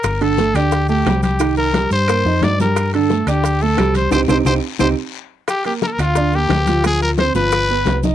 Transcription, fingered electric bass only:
\new Staff \with { instrumentName = "Fingered electric bass" } { \clef bass \time 4/4 \key g \minor \tempo 4 = 176 g,,4. d,4. c,4~ | c,4. g,4 f,8 g,4~ | g,4. d,4. c,4 | c,8 c,8 c,8 r8 c,8 r4. |
r4. d,4. d,4~ | d,4. g,,4. c,4 | }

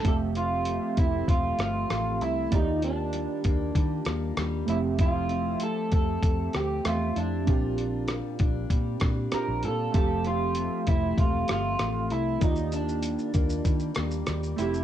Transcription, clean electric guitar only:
\new Staff \with { instrumentName = "Clean electric guitar" } { \time 4/4 \key f \major \tempo 4 = 97 a'8 f'4 e'8 f'8 f'4 e'8 | ees'8 d'2. e'8 | f'4 a'8 a'4 g'8 f'8 d'8~ | d'4 r2 bes'8 a'8 |
a'8 f'4 e'8 f'8 f'4 e'8 | ees'8 d'2. e'8 | }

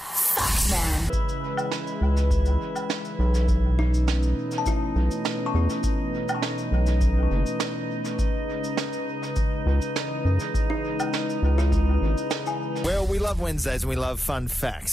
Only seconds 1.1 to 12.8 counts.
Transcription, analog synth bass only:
\new Staff \with { instrumentName = "Analog synth bass" } { \clef bass \time 4/4 \key cis \minor \tempo 4 = 102 r4. cis,4 r4 b,,8~ | b,,4. r4 b,,8 r8 e,8 | r4. b,,4 fis,,8 r4 | r2 r8 cis,8 r8 fis,8 |
r4. cis,4 gis,,8 r4 | }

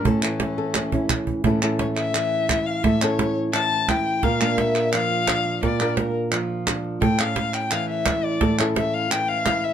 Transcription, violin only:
\new Staff \with { instrumentName = "Violin" } { \time 4/4 \tempo 4 = 172 cis'2.~ cis'8 r8 | r4 cis''8 e''2 f''8 | e''8 cis''4 r8 a''4 g''4 | f''4 e''4 f''2 |
d''4 bes'8 r2 r8 | g''8 f''4 g''8 f''8 e''4 d''8~ | d''8 cis''8 e''8 f''8 g''8 f''4 e''8 | }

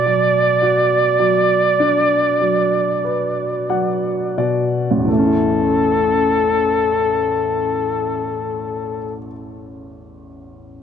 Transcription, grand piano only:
\new Staff \with { instrumentName = "Grand piano" } { \clef bass \time 4/4 \key a \major \tempo 4 = 42 <b, fis>8 fis'8 fis8 d'8 fis8 b'8 <fis fis''>8 <b, d''>8 | <a,, e, e a cis' e'>1 | }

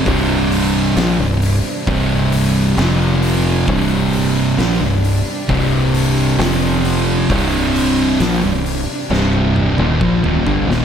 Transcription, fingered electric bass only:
\new Staff \with { instrumentName = "Fingered electric bass" } { \clef bass \time 4/4 \key c \minor \tempo 4 = 66 c,,4 bes,,16 c,,8 r16 c,,4 f,,4 | c,,4 bes,,16 c,,8 r16 c,,4 f,,4 | c,,4 bes,,16 c,,8 r16 c,,8. ees,,16 bes,,16 ees,,16 g,,16 ees,,16 | }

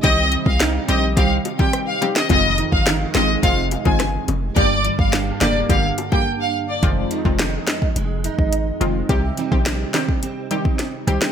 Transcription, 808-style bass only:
\new Staff \with { instrumentName = "808-style bass" } { \clef bass \time 4/4 \key f \dorian \tempo 4 = 106 c,8. c,8. bes,,8 c,8 r4. | f,,8. g,,8. aes,,8 f,,8. g,,8. f,,8 | g,,8. g,,8. f,,8 g,,8 r4. | f,,8 r16 f,,8. r8 f,,8. aes,,8. f,,8 |
c,8 r16 bes,,8. r2 c,16 r16 | }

